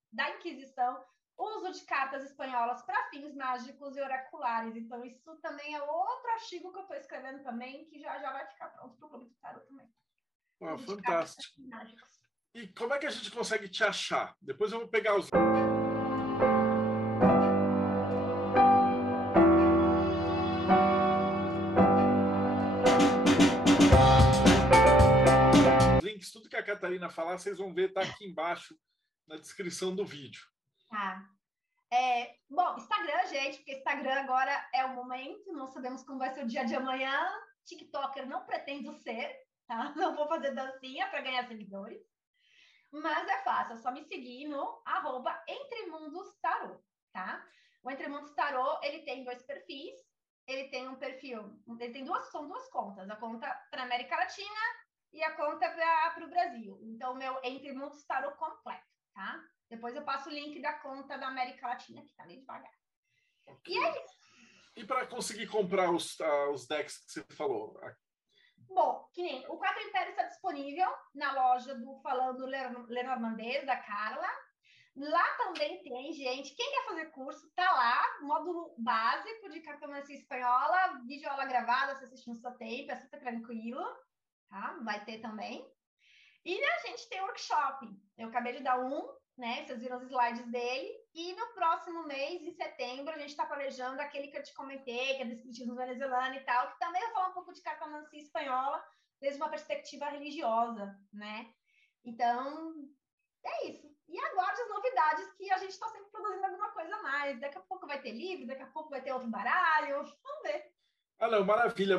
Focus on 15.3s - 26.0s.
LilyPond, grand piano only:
<<
  \new Staff \with { instrumentName = "Grand piano" } { \time 4/4 \key g \major \tempo 4 = 112 <a g' c''>4. r8 <a g' c''>4. <b g' ees'' e''>8~ | <b g' ees'' e''>4 r4 <b g' g''>4. <g fis' e''>8~ | <g fis' e''>4 r4 <g fis' fis''>4. r8 | <b g' e''>4. r8 <b g' e''>4. r8 |
<c' g' e''>4 r8 <c' g' a'>16 <c' g' d''>8 r16 <c' g' e''>8 r16 <c' g' e''>8 r16 | }
  \new Staff \with { instrumentName = "Grand piano" } { \clef bass \time 4/4 \key g \major <a,, a,>2.~ <a,, a,>8 <g,, g,>8~ | <g,, g,>2.~ <g,, g,>8 <e, e>8~ | <e, e>2.~ <e, e>8 r8 | <g,, g,>1 |
c4. r2 r8 | }
>>